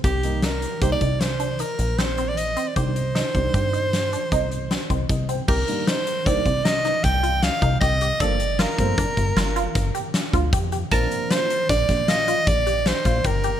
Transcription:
<<
  \new Staff \with { instrumentName = "Soprano saxophone" } { \time 7/4 \key c \dorian \tempo 4 = 154 g'4 bes'4 c''16 d''8. c''4 bes'4 c''8. d''16 ees''8. d''16 | c''1. r4 | bes'4 c''4 d''4 ees''4 g''4 f''4 ees''4 | d''4 bes'1 r2 |
bes'4 c''4 d''4 ees''4 d''4 c''4 bes'4 | }
  \new Staff \with { instrumentName = "Synth arpeggio sound" } { \time 7/4 \key c \dorian g'4 ees'4 g'8 ees'4 d'8 ees'4 c'8 c'4 c'8 | g'4 ees'4 g'8 ees'4 d'8 ees'4 c'8 c'4 c'8 | g'4 ees'4 c'4 ees'8 ees'4 f'4 ees'8 g'8 g'8 | a'4 f'4 d'4 f'8 f'4 g'4 f'8 g'8 g'8 |
a''4 f'4 d'4 f'8 f'4 g'4 f'8 g'8 g'8 | }
  \new Staff \with { instrumentName = "Grand piano" } { \time 7/4 \key c \dorian r8 <ees g bes ees'>8 r4 <ees g bes ees'>8 r1 r8 | <ees g c' d'>8 r4 <ees g c' d'>4. r2. ees''8 g''8 | r8 <ees g bes d'>8 r4 <ees g bes d'>8 r1 r8 | <f a bes d'>8 r4 <f a bes c'>8 r1 r4 |
<f bes c' d'>4. r1 r4. | }
  \new Staff \with { instrumentName = "Analog synth bass" } { \clef bass \time 7/4 \key c \dorian c,2 c,8 c,2 bes,,2~ bes,,8 | c,4. c,8 g,2 c,4. c,8 c,4 | c,8 r4. c,8 c,4. c,4. c,8 c,4 | g,,4. g,,8 g,,16 r16 g,,8 g,,4 g,,8 r4 d,8 f,4 |
bes,,8 r4. bes,,8 bes,,4. bes,,4. bes,,8 g,,4 | }
  \new DrumStaff \with { instrumentName = "Drums" } \drummode { \time 7/4 <hh bd>8 hh8 <hh sn>8 hh8 <hh bd>8 <hh bd>8 <hh sn>8 hh8 hh8 hh8 <hh sn>8 hh8 hh8 hh8 | <hh bd>8 hh8 <hh sn>8 <hh bd>8 <hh bd>8 hh8 <hh sn>8 hh8 <hh bd>8 hh8 <hh sn>8 <hh bd>8 <hh bd>8 hh8 | <cymc bd>8 hh8 <hh sn>8 hh8 <hh bd>8 <hh bd>8 <hh sn>8 <hh sn>8 <hh bd sn>8 hh8 <hh sn>8 <hh bd>8 <hh bd sn>8 hh8 | <hh bd>8 hh8 <hh sn>8 <hh bd>8 <hh bd>8 <hh bd>8 <hh sn>8 hh8 <hh bd sn>8 hh8 <hh sn>8 <hh bd>8 <hh bd>8 hh8 |
<hh bd>8 hh8 <hh sn>8 hh8 <hh bd sn>8 <hh bd sn>8 <hh sn>8 hh8 <hh bd>8 hh8 <hh sn>8 <hh bd sn>8 <hh bd>8 hh8 | }
>>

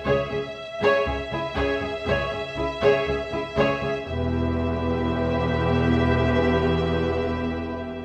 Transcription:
<<
  \new Staff \with { instrumentName = "Violin section" } { \time 4/4 \key cis \dorian \tempo 4 = 60 e''1 | e''1 | }
  \new Staff \with { instrumentName = "Viola section" } { \time 4/4 \key cis \dorian gis'16 gis'16 r16 gis'16 gis'16 gis'16 gis'16 gis'16 gis'16 gis'16 gis'16 gis'16 gis'16 gis'16 gis'16 gis'16 | g'1 | }
  \new Staff \with { instrumentName = "Violin section" } { \time 4/4 \key cis \dorian cis''16 gis'16 r16 cis''16 gis'16 e'16 cis''16 gis'16 cis''16 gis'16 e'16 cis''16 gis'16 e'16 cis''16 gis'16 | b'1 | }
  \new Staff \with { instrumentName = "Cello section" } { \clef bass \time 4/4 \key cis \dorian cis,16 cis,16 r16 cis,16 cis,16 cis,16 cis,16 cis,16 cis,16 cis,16 cis,16 cis,16 cis,16 cis,16 cis,16 cis,16 | e,1 | }
  \new Staff \with { instrumentName = "Double bass section" } { \clef bass \time 4/4 \key cis \dorian cis,16 r8. cis,16 r16 cis,16 r16 cis,16 r16 cis,16 r16 cis,16 r16 cis,16 r16 | e,,1 | }
>>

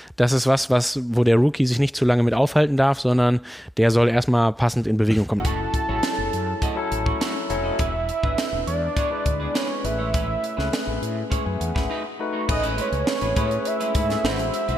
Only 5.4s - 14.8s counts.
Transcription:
<<
  \new Staff \with { instrumentName = "Analog synth lead" } { \time 4/4 \key a \lydian \tempo 4 = 102 a''2. r4 | e''4. d''4. cis''8 e''8~ | e''4. r2 r8 | dis''8 cis''4. e''4. e''8 | }
  \new Staff \with { instrumentName = "Clean electric guitar" } { \time 4/4 \key a \lydian <a e' fis' cis''>16 r8 <a e' fis' cis''>16 r4 <a e' fis' dis''>16 r8 <a e' fis' cis''>16 <a e' fis' cis''>16 r8 <a e' fis' dis''>16 | <b d' gis' b'>16 r8 <b d' gis' b'>16 r4 <b d' gis' cis''>16 r8 <b d' gis' b'>16 <b d' gis' b'>16 r8 <gis cis' e' cis''>16 | <gis cis' e' b'>16 r8 <gis cis' e' b'>16 r4 <gis cis' e' cis''>16 r8 <gis cis' e' b'>16 <a dis' fis' b'>16 r8 <a dis' fis' cis''>16 | r16 <gis cis' e' b'>16 <gis cis' e' b'>16 r8 <gis cis' e' b'>16 <gis cis' e' b'>16 r8 <gis cis' e' b'>16 <gis cis' e' b'>16 r16 <gis bis fis' b'>16 r8 <gis bis fis' b'>16 | }
  \new Staff \with { instrumentName = "Tine electric piano" } { \time 4/4 \key a \lydian <fis cis' e' a'>8 r16 <fis cis' e' gis' a'>4 r8 <fis cis' e' a'>4 r16 <fis cis' e' a'>8 | r8. <gis d' e' b'>4 r8 <gis d' e' b'>4 r16 <a cis' gis' b'>8~ | <a cis' gis' b'>8 r16 <a cis' gis' b'>4 r16 <gis' e''>16 <b' gis''>16 <a' fis''>16 <gis' e''>8 r16 <a dis' fis' b'>8 | <a cis' gis' b'>4 r8 <a cis' gis' b'>4 r16 <a cis' gis' cis''>16 <gis e' fis' bis'>8. r16 | }
  \new Staff \with { instrumentName = "Fretless electric bass" } { \clef bass \time 4/4 \key a \lydian fis,,8. a,,16 r16 fis,,16 fis,8 r8 a,,8 r8 f,,8 | e,,8. gis,,16 r16 e,,16 e,8 r8 d,8 r8 a,,8~ | a,,8. cis,16 r16 a,,16 a,8 r16 fis,16 e,16 gis,,16 r4 | a,,8. cis,16 r16 a,,16 a,8 r8 gis,8 gis,,16 a,,16 r16 b,,16 | }
  \new DrumStaff \with { instrumentName = "Drums" } \drummode { \time 4/4 <hh bd>8 <hh bd>8 <hh sn>8 hh8 <hh bd>8 hh16 bd16 <hh sn>8 hh8 | <hh bd>8 hh16 bd16 <hh sn>8 hh8 <hh bd>8 <hh bd>8 <hh sn>8 hh8 | <hh bd>8 hh16 sn16 <hh sn>8 hh8 <hh bd>8 hh16 <bd sn>16 r4 | <cymc bd>16 hh16 hh16 hh16 sn16 hh16 <hh bd>16 hh16 hh16 hh16 <hh bd>16 <hh sn>16 sn16 hh16 hh16 hh16 | }
>>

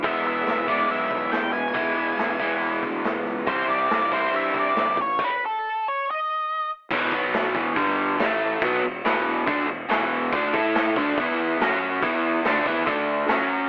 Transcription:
<<
  \new Staff \with { instrumentName = "Lead electric guitar" } { \time 4/4 \key e \mixolydian \tempo 4 = 140 e''8 e''4 d''8 e''4 g''8 gis''8~ | gis''2~ gis''8 r4. | c''8 d''4 c''8 e''8 d''4 cis''8 | b'8 a'4 cis''8 dis''4. r8 |
r1 | r1 | r1 | r1 | }
  \new Staff \with { instrumentName = "Overdriven electric guitar" } { \clef bass \time 4/4 \key e \mixolydian <e gis b e'>4. <e gis b e'>2~ <e gis b e'>8 | <e gis b e'>4. <e gis b e'>2~ <e gis b e'>8 | <c e g c' e'>4. <c e g c' e'>2 r8 | r1 |
<e, b, e>8 <b, fis b>4 <e, b, e>8 <g, d g>4 <a, e a>4 | <b, fis b>8 <e, b,>8 <e, b, e>4 <d a d'>8 <e, b,>8 <e, b, e>4 | <d a d'>8 <a e' a'>4 <d a d'>8 <e b e'>4 <fis cis' fis'>4 | <e b e'>4 <d a d'>8 <e b e'>8 <d a d'>4 <fis cis' fis'>4 | }
  \new Staff \with { instrumentName = "Fingered electric bass" } { \clef bass \time 4/4 \key e \mixolydian e,,8 e,,8 e,,4 b,,4 e,8 e,,8 | e,,8 e,,8 e,,8 e,,8 e,,8 d,8 e,,8 cis,8 | c,8 c,8 c,4 g,4 g,,8 a,,8 | r1 |
e,,8 b,,4 e,,8 g,,4 a,,4 | b,,8 e,,8 e,,4 d,8 e,,8 e,,4 | d,8 a,4 d,8 e,4 fis,4 | e,4 d,8 e,8 d,4 fis,4 | }
  \new DrumStaff \with { instrumentName = "Drums" } \drummode { \time 4/4 <hho bd>8 hho8 <hho sn>8 <hho bd>8 hho8 <hho bd>8 <hho sn>8 hho8 | <hho bd>8 hho8 <hho sn>8 <hho bd>8 hho8 <hho bd>8 <hho sn>8 hho8 | <hho bd>8 hho8 <hho sn>8 <hho bd>8 hho8 <hho bd>8 <hho sn>8 <hho bd>8 | <cymc bd>4 r4 r4 r4 |
<cymc bd>8 bd8 <cymc sn>8 bd8 <cymc bd>16 sn8. <cymc sn>4 | <cymc bd>4 <cymc sn>8 sn8 <cymc bd>16 sn8. <cymc sn>4 | <cymc bd>8 bd8 <cymc sn>8 <bd sn>8 <cymc bd>16 sn8. <cymc sn>4 | <cymc bd>4 <cymc sn>8 bd8 <cymc bd>4 <cymc sn>4 | }
>>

